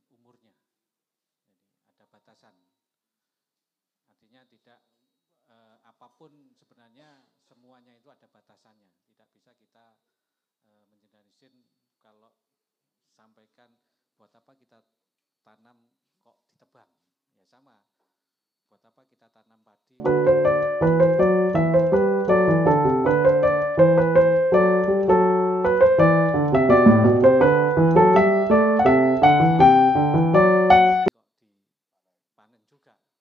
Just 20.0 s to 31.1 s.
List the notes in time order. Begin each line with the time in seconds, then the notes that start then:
20.04 D3 F#4 B4
20.27 C5
20.45 D5
20.81 E3 B4
21.00 C5
21.19 F#3 D5
21.54 E3 E5
21.74 C5
21.92 G3 B4
22.28 F#3 A4 D5
22.48 E3
22.65 D3 A4
22.84 C3
23.05 D3 B4
23.25 C5
23.43 D5
23.77 E3 C5
23.98 B4
24.16 C5
24.52 F#3 A4 D5
24.88 G3
25.08 F#3 A4
25.65 B4
25.81 C5
25.98 E3 D5
26.34 D3
26.52 C3 E5
26.69 B2 G4 D5
26.86 A2
27.04 B2
27.22 C3 C5
27.40 D3 B4
27.77 E3
27.95 F#3 A4
28.14 G3 E5
28.50 A3 D5
28.79 F#5
28.84 C3 A4 E5
29.22 D3 F#5
29.40 E3
29.59 C3 G5
29.95 D3
30.14 E3
30.33 F#3 D5
30.70 F#5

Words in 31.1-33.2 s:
kok dipanen juga.